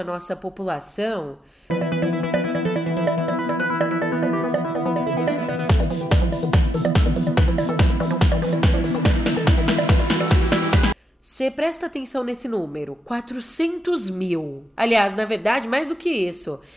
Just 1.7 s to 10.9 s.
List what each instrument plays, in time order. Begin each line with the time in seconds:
Already playing: synth texture E3 B3, ambient pad E4 B4 E5 B5
1.71 synth arpeggio sound F3, analog synth lead B4
1.81 synth arpeggio sound E3, analog synth lead E4, high bongo
1.92 synth arpeggio sound E3, analog synth lead B4
2.02 synth arpeggio sound F3, analog synth lead E4, high bongo
2.13 synth arpeggio sound E3, analog synth lead E4
2.23 synth arpeggio sound E3, analog synth lead E4
2.34 synth arpeggio sound F3, analog synth lead B4, high bongo
2.44 synth arpeggio sound E3, analog synth lead E4
2.55 synth arpeggio sound E3, analog synth lead E4, high bongo
2.65 synth arpeggio sound F3, analog synth lead A4
2.76 synth arpeggio sound E3, analog synth lead E4, high bongo
2.86 synth arpeggio sound E3, analog synth lead E4
2.97 synth arpeggio sound F3, analog synth lead E4
3.07 synth arpeggio sound E3, analog synth lead E4, high bongo
3.18 synth arpeggio sound E3, analog synth lead E4
3.28 synth arpeggio sound F3, analog synth lead E4, high bongo
3.39 synth arpeggio sound E3, analog synth lead B4
3.49 synth arpeggio sound E3, analog synth lead E4, high bongo
3.60 synth arpeggio sound F3, analog synth lead B4
3.70 synth arpeggio sound E3, analog synth lead E4
3.81 synth arpeggio sound E3, analog synth lead E4, high bongo
3.91 synth arpeggio sound F3, analog synth lead E4
4.02 synth arpeggio sound E3, analog synth lead A4, high bongo
4.12 synth arpeggio sound E3, analog synth lead B3
4.23 synth arpeggio sound F3, analog synth lead B3, high bongo
4.33 synth arpeggio sound E3, analog synth lead G4
4.44 synth arpeggio sound E3, analog synth lead B3
4.54 synth arpeggio sound F3, analog synth lead B3, high bongo
4.65 synth arpeggio sound E3, analog synth lead E4
4.75 synth arpeggio sound E3, analog synth lead B3, high bongo
4.86 synth arpeggio sound F3, analog synth lead B3, swell
4.96 synth arpeggio sound E3, analog synth lead B3, high bongo
5.07 synth arpeggio sound D3, analog synth lead E4
5.17 synth arpeggio sound E3, analog synth lead B3
5.27 synth arpeggio sound B3, analog synth lead D4, high bongo
5.38 synth arpeggio sound B3, analog synth lead B3
5.48 synth arpeggio sound D3, analog synth lead B3, high bongo
5.59 synth arpeggio sound E3, analog synth lead B3
5.69 synth arpeggio sound E3, synth texture E3 B3, analog synth lead A4, kick, snare, closed hi-hat, riser
5.80 synth arpeggio sound E3, analog synth lead B3, closed hi-hat, high bongo
5.90 synth arpeggio sound F3, analog synth lead B3, open hi-hat
6.01 synth arpeggio sound E3, analog synth lead G4, closed hi-hat
6.11 synth arpeggio sound E3, analog synth lead B3, kick, snare, closed hi-hat, high bongo
6.22 synth arpeggio sound F3, analog synth lead B3, closed hi-hat
6.32 synth arpeggio sound E3, analog synth lead E4, open hi-hat, high bongo
6.43 synth arpeggio sound E3, analog synth lead B3, closed hi-hat
6.53 synth arpeggio sound F3, analog synth lead B3, kick, snare, closed hi-hat, high bongo
6.64 synth arpeggio sound E3, analog synth lead B3, closed hi-hat
6.74 synth arpeggio sound E3, analog synth lead A4, open hi-hat
6.85 synth arpeggio sound F3, analog synth lead B3, closed hi-hat, high bongo
6.95 synth arpeggio sound E3, analog synth lead A4, kick, snare, closed hi-hat
7.06 synth arpeggio sound E3, analog synth lead B3, closed hi-hat, high bongo
7.16 synth arpeggio sound F3, analog synth lead B3, open hi-hat
7.27 synth arpeggio sound E3, analog synth lead B3, closed hi-hat, high bongo
7.37 synth arpeggio sound E3, analog synth lead B4, kick, snare, closed hi-hat
7.48 synth arpeggio sound F3, analog synth lead E4, closed hi-hat
7.58 synth arpeggio sound E3, analog synth lead E4, open hi-hat, high bongo
7.69 synth arpeggio sound E3, analog synth lead A4, closed hi-hat
7.79 synth arpeggio sound F3, analog synth lead E4, kick, snare, closed hi-hat, high bongo
7.90 synth arpeggio sound E3, analog synth lead E4, closed hi-hat
8.00 synth arpeggio sound E3, analog synth lead E4, open hi-hat, high bongo
8.11 synth arpeggio sound F3, analog synth lead E4, closed hi-hat
8.21 synth arpeggio sound E3, analog synth lead E4, kick, snare, closed hi-hat
8.32 synth arpeggio sound E3, analog synth lead E4, closed hi-hat, high bongo
8.42 synth arpeggio sound F3, analog synth lead B4, open hi-hat
8.53 synth arpeggio sound E3, analog synth lead E4, closed hi-hat, high bongo
8.63 synth arpeggio sound E3, analog synth lead B4, kick, snare, closed hi-hat
8.74 synth arpeggio sound F3, analog synth lead E4, closed hi-hat, high bongo
8.84 synth arpeggio sound E3, analog synth lead E4, open hi-hat
8.95 synth arpeggio sound E3, analog synth lead E4, closed hi-hat
9.05 synth arpeggio sound E3, analog synth lead B4, kick, snare, closed hi-hat, high bongo
9.16 synth arpeggio sound E3, analog synth lead E4, closed hi-hat
9.26 synth arpeggio sound E3, analog synth lead E4, snare, open hi-hat, high bongo
9.37 synth arpeggio sound E3, analog synth lead A4, closed hi-hat
9.47 synth arpeggio sound E3, analog synth lead E4, kick, snare, closed hi-hat, high bongo
9.58 synth arpeggio sound E3, analog synth lead E4, closed hi-hat
9.68 synth arpeggio sound E3, analog synth lead E4, snare, open hi-hat
9.79 synth arpeggio sound E3, analog synth lead E4, closed hi-hat, high bongo
9.89 synth arpeggio sound E3, analog synth lead B4, kick, snare, closed hi-hat
9.99 synth arpeggio sound E3, analog synth lead E4, closed hi-hat, high bongo
10.10 synth arpeggio sound E3, analog synth lead E4, snare, open hi-hat
10.20 synth arpeggio sound E3, analog synth lead A4, closed hi-hat, high bongo
10.31 analog synth lead E4, kick, snare, closed hi-hat
10.41 synth arpeggio sound E3, analog synth lead E4, closed hi-hat
10.52 synth arpeggio sound E3, analog synth lead E4, snare, open hi-hat, high bongo
10.62 synth arpeggio sound E3, analog synth lead E4, closed hi-hat
10.73 synth arpeggio sound E3, analog synth lead B4, kick, snare, closed hi-hat, high bongo
10.83 synth arpeggio sound E3, analog synth lead E4, snare, closed hi-hat